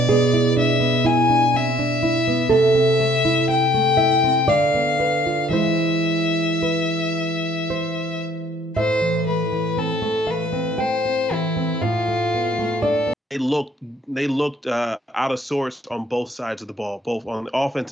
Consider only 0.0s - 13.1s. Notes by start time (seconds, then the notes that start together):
Already playing: B2 D4 D5
0.09 B3 G#4
0.33 E4
0.57 D4 E5
0.80 B3
1.05 E4 G#5
1.30 D4
1.54 C4 E5
1.79 D4
2.03 E4
2.28 B3
2.49 C3 A4 E5
2.75 C4
3.00 A3
3.25 E4
3.49 C4 G5
3.74 A3
3.97 E4 E5
4.24 C4
4.48 D3 D5 F5
4.74 B3
5.00 B4
5.26 F4
5.49 E3 G#3 E4 C5 E5
6.63 B4
7.70 C5
8.76 A2 C5 E5
9.01 E3
9.27 A3 B4
9.52 E3
9.77 C4 A4
10.02 A3
10.27 E3 B4 F5
10.53 C4
10.78 A3 C5 G5
11.05 C4
11.31 E3 E4
11.56 C4
11.81 A2 F4 F5
12.08 A3
12.34 B3
12.59 A3
12.82 D4 A4 D5
13.07 B3